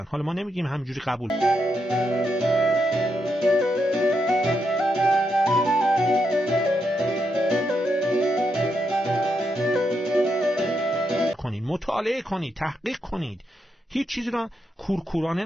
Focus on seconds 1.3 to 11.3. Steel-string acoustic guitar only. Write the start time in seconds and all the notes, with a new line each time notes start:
Already playing: E4
1.40 E2 B2 E3 G3 B3 F#4
1.74 E3 G3 B3 F#4
1.89 E2 B2 E3 G3 B3 F#4
2.24 E3 G3 B3 F#4
2.39 E2 B2 E3 G3 D4 E4
2.74 E3 G3 D4 E4
2.91 E2 B2 E3 G3 D4 E4
3.25 E3 G3 D4 E4
3.41 B2 F#3 B3 D4 F#4
3.51 B3 D4 F#4
3.59 F#3 B3 D4 F#4
3.75 F#3 B3 D4 F#4
3.92 B2 F#3 B3 D4 F#4
4.00 B3 D4 F#4
4.10 F#3 B3 D4 F#4
4.27 F#3 B3 D4 F#4
4.43 E2 B2 E3 G3 E4 G4
4.53 E3 G3 E4
4.61 E3 G3 E4 G4
4.77 E3 G3 E4 G4
4.94 E2 B2 E3 G3 E4 G4
5.03 E3 G3 E4 G4
5.11 E3 G3 E4 G4
5.29 E3 G3 E4 G4
5.46 B2 F#3 B3 D4 F#4
5.54 B3 D4 F#4
5.64 F#3 B3 D4 F#4
5.81 F#3 B3 D4 F#4
5.96 B2 F#3 B3 D4 F#4
6.06 B3 D4 F#4
6.14 F#3 B3 D4 F#4
6.30 F#3 B3 D4 F#4
6.46 E2 B2 E3 G3 E4 G4
6.57 E3 G3 E4 G4
6.65 E3 G3 E4 G4
6.81 E3 G3 E4 G4
6.98 E2 B2 E3 G3 E4 G4
7.08 E3 G3 E4 G4
7.16 E3 G3 E4 G4
7.33 E3 G3 E4 G4
7.50 B2 F#3 B3 D4 F#4
7.59 B3 D4 F#4
7.68 F#3 B3 D4 F#4
7.85 F#3 B3 D4 F#4
8.01 B2 F#3 B3 D4 F#4
8.11 B3 D4 F#4
8.20 F#3 B3 D4 F#4
8.37 F#3 B3 D4 F#4
8.54 E2 B2 E3 G3 E4 G4
8.62 E3 G3 E4 G4
8.71 E3 G3 E4 G4
8.88 E3 G3 E4 G4
9.04 E2 B2 E3 G3 E4 G4
9.13 E3 G3 E4 G4
9.22 E3 G3 E4 G4
9.38 E3 G3 E4 G4
9.55 B2 F#3 B3 D4 F#4
9.64 B3 D4 F#4
9.74 F#3 B3 D4 F#4
9.90 F#3 B3 D4 F#4
10.05 B2 F#3 B3 D4 F#4
10.14 B3 D4 F#4
10.24 F#3 B3 D4 F#4
10.41 F#3 B3 D4 F#4
10.57 E2 B2 E3 G3 B3 E4
10.67 E3 G3 B3 E4
10.77 E3 G3 B3 E4
10.93 E3 G3 B3 E4
11.09 E2 B2 E3 G3 B3 E4
11.18 E3 G3 B3 E4
11.27 E3 G3 B3 E4